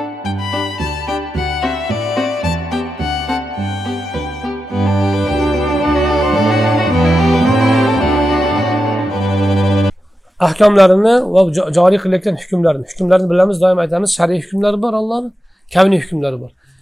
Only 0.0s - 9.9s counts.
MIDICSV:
0, 0, Header, 1, 5, 480
1, 0, Start_track
1, 0, Key_signature, 1, "major"
1, 0, Tempo, 550964
1, 219, Time_signature, 2, 2, 24, 8
1, 2612, Tempo, 574163
1, 4052, Tempo, 548948
1, 8581, End_track
2, 0, Start_track
2, 0, Title_t, "Violin"
2, 0, Program_c, 0, 40
2, 218, Note_on_c, 0, 79, 50
2, 267, Note_off_c, 0, 79, 0
2, 342, Note_on_c, 0, 83, 50
2, 690, Note_off_c, 0, 83, 0
2, 695, Note_on_c, 0, 81, 45
2, 933, Note_off_c, 0, 81, 0
2, 940, Note_on_c, 0, 79, 50
2, 1009, Note_off_c, 0, 79, 0
2, 1179, Note_on_c, 0, 78, 57
2, 1413, Note_on_c, 0, 76, 59
2, 1426, Note_off_c, 0, 78, 0
2, 1662, Note_on_c, 0, 74, 64
2, 1675, Note_off_c, 0, 76, 0
2, 2119, Note_off_c, 0, 74, 0
2, 2124, Note_on_c, 0, 81, 81
2, 2194, Note_off_c, 0, 81, 0
2, 2366, Note_on_c, 0, 79, 51
2, 2436, Note_off_c, 0, 79, 0
2, 2613, Note_on_c, 0, 78, 53
2, 2843, Note_off_c, 0, 78, 0
2, 2848, Note_on_c, 0, 78, 49
2, 2915, Note_off_c, 0, 78, 0
2, 3086, Note_on_c, 0, 79, 41
2, 3797, Note_off_c, 0, 79, 0
2, 4054, Note_on_c, 0, 79, 47
2, 5011, Note_on_c, 0, 78, 53
2, 5024, Note_off_c, 0, 79, 0
2, 5963, Note_on_c, 0, 79, 63
2, 5976, Note_off_c, 0, 78, 0
2, 6927, Note_on_c, 0, 78, 53
2, 6940, Note_off_c, 0, 79, 0
2, 7717, Note_off_c, 0, 78, 0
2, 7893, Note_on_c, 0, 79, 55
2, 8581, Note_off_c, 0, 79, 0
2, 8581, End_track
3, 0, Start_track
3, 0, Title_t, "Violin"
3, 0, Program_c, 1, 40
3, 453, Note_on_c, 1, 67, 30
3, 523, Note_off_c, 1, 67, 0
3, 936, Note_on_c, 1, 67, 35
3, 1005, Note_off_c, 1, 67, 0
3, 1412, Note_on_c, 1, 66, 43
3, 1482, Note_off_c, 1, 66, 0
3, 1880, Note_on_c, 1, 66, 45
3, 1949, Note_off_c, 1, 66, 0
3, 2359, Note_on_c, 1, 67, 39
3, 2429, Note_off_c, 1, 67, 0
3, 2851, Note_on_c, 1, 69, 32
3, 2918, Note_off_c, 1, 69, 0
3, 3322, Note_on_c, 1, 67, 27
3, 3389, Note_off_c, 1, 67, 0
3, 3561, Note_on_c, 1, 71, 33
3, 3628, Note_off_c, 1, 71, 0
3, 3818, Note_on_c, 1, 67, 30
3, 3885, Note_off_c, 1, 67, 0
3, 4043, Note_on_c, 1, 59, 49
3, 4174, Note_on_c, 1, 62, 42
3, 4187, Note_off_c, 1, 59, 0
3, 4297, Note_on_c, 1, 67, 42
3, 4310, Note_off_c, 1, 62, 0
3, 4408, Note_on_c, 1, 71, 41
3, 4421, Note_off_c, 1, 67, 0
3, 4532, Note_on_c, 1, 67, 43
3, 4545, Note_off_c, 1, 71, 0
3, 4645, Note_on_c, 1, 62, 42
3, 4658, Note_off_c, 1, 67, 0
3, 4769, Note_on_c, 1, 59, 46
3, 4782, Note_off_c, 1, 62, 0
3, 4885, Note_on_c, 1, 62, 42
3, 4898, Note_off_c, 1, 59, 0
3, 4991, Note_off_c, 1, 62, 0
3, 4997, Note_on_c, 1, 62, 56
3, 5124, Note_on_c, 1, 66, 48
3, 5137, Note_off_c, 1, 62, 0
3, 5241, Note_on_c, 1, 69, 53
3, 5254, Note_off_c, 1, 66, 0
3, 5358, Note_on_c, 1, 72, 51
3, 5371, Note_off_c, 1, 69, 0
3, 5478, Note_on_c, 1, 69, 54
3, 5491, Note_off_c, 1, 72, 0
3, 5611, Note_on_c, 1, 66, 55
3, 5624, Note_off_c, 1, 69, 0
3, 5723, Note_on_c, 1, 62, 61
3, 5736, Note_off_c, 1, 66, 0
3, 5850, Note_on_c, 1, 66, 55
3, 5863, Note_off_c, 1, 62, 0
3, 5960, Note_off_c, 1, 66, 0
3, 5966, Note_on_c, 1, 59, 70
3, 6083, Note_on_c, 1, 64, 58
3, 6096, Note_off_c, 1, 59, 0
3, 6206, Note_on_c, 1, 67, 62
3, 6219, Note_off_c, 1, 64, 0
3, 6335, Note_on_c, 1, 71, 55
3, 6348, Note_off_c, 1, 67, 0
3, 6444, Note_off_c, 1, 71, 0
3, 6449, Note_on_c, 1, 60, 56
3, 6567, Note_on_c, 1, 64, 51
3, 6580, Note_off_c, 1, 60, 0
3, 6689, Note_on_c, 1, 67, 51
3, 6702, Note_off_c, 1, 64, 0
3, 6800, Note_on_c, 1, 69, 47
3, 6813, Note_off_c, 1, 67, 0
3, 6920, Note_off_c, 1, 69, 0
3, 6930, Note_on_c, 1, 57, 48
3, 7049, Note_on_c, 1, 62, 44
3, 7062, Note_off_c, 1, 57, 0
3, 7179, Note_on_c, 1, 66, 43
3, 7192, Note_off_c, 1, 62, 0
3, 7299, Note_on_c, 1, 69, 42
3, 7313, Note_off_c, 1, 66, 0
3, 7419, Note_on_c, 1, 66, 43
3, 7432, Note_off_c, 1, 69, 0
3, 7537, Note_on_c, 1, 62, 41
3, 7550, Note_off_c, 1, 66, 0
3, 7663, Note_on_c, 1, 57, 40
3, 7676, Note_off_c, 1, 62, 0
3, 7778, Note_on_c, 1, 62, 39
3, 7791, Note_off_c, 1, 57, 0
3, 7896, Note_off_c, 1, 62, 0
3, 7899, Note_on_c, 1, 71, 54
3, 8581, Note_off_c, 1, 71, 0
3, 8581, End_track
4, 0, Start_track
4, 0, Title_t, "Viola"
4, 0, Program_c, 2, 41
4, 465, Note_on_c, 2, 62, 33
4, 534, Note_off_c, 2, 62, 0
4, 942, Note_on_c, 2, 62, 36
4, 1012, Note_off_c, 2, 62, 0
4, 1419, Note_on_c, 2, 60, 40
4, 1489, Note_off_c, 2, 60, 0
4, 1888, Note_on_c, 2, 60, 45
4, 1958, Note_off_c, 2, 60, 0
4, 2367, Note_on_c, 2, 59, 43
4, 2437, Note_off_c, 2, 59, 0
4, 2853, Note_on_c, 2, 60, 35
4, 2920, Note_off_c, 2, 60, 0
4, 3330, Note_on_c, 2, 59, 25
4, 3397, Note_off_c, 2, 59, 0
4, 3813, Note_on_c, 2, 59, 26
4, 3880, Note_off_c, 2, 59, 0
4, 4049, Note_on_c, 2, 62, 46
4, 5965, Note_on_c, 2, 59, 59
4, 5978, Note_off_c, 2, 62, 0
4, 6440, Note_on_c, 2, 60, 64
4, 6453, Note_off_c, 2, 59, 0
4, 6925, Note_on_c, 2, 62, 50
4, 6938, Note_off_c, 2, 60, 0
4, 7716, Note_off_c, 2, 62, 0
4, 7896, Note_on_c, 2, 62, 60
4, 8581, Note_off_c, 2, 62, 0
4, 8581, End_track
5, 0, Start_track
5, 0, Title_t, "Cello"
5, 0, Program_c, 3, 42
5, 0, Note_on_c, 3, 45, 34
5, 115, Note_off_c, 3, 45, 0
5, 217, Note_on_c, 3, 43, 41
5, 601, Note_off_c, 3, 43, 0
5, 700, Note_on_c, 3, 38, 44
5, 1079, Note_off_c, 3, 38, 0
5, 1178, Note_on_c, 3, 38, 52
5, 1557, Note_off_c, 3, 38, 0
5, 1658, Note_on_c, 3, 45, 58
5, 2029, Note_off_c, 3, 45, 0
5, 2125, Note_on_c, 3, 40, 62
5, 2509, Note_off_c, 3, 40, 0
5, 2614, Note_on_c, 3, 38, 51
5, 2991, Note_off_c, 3, 38, 0
5, 3093, Note_on_c, 3, 43, 37
5, 3471, Note_off_c, 3, 43, 0
5, 3572, Note_on_c, 3, 38, 35
5, 3954, Note_off_c, 3, 38, 0
5, 4054, Note_on_c, 3, 43, 53
5, 4456, Note_off_c, 3, 43, 0
5, 4536, Note_on_c, 3, 38, 51
5, 4936, Note_off_c, 3, 38, 0
5, 5017, Note_on_c, 3, 38, 58
5, 5412, Note_off_c, 3, 38, 0
5, 5490, Note_on_c, 3, 45, 65
5, 5887, Note_off_c, 3, 45, 0
5, 5963, Note_on_c, 3, 40, 72
5, 6362, Note_off_c, 3, 40, 0
5, 6438, Note_on_c, 3, 45, 68
5, 6838, Note_off_c, 3, 45, 0
5, 6922, Note_on_c, 3, 38, 56
5, 7323, Note_off_c, 3, 38, 0
5, 7402, Note_on_c, 3, 45, 49
5, 7809, Note_off_c, 3, 45, 0
5, 7893, Note_on_c, 3, 43, 59
5, 8581, Note_off_c, 3, 43, 0
5, 8581, End_track
0, 0, End_of_file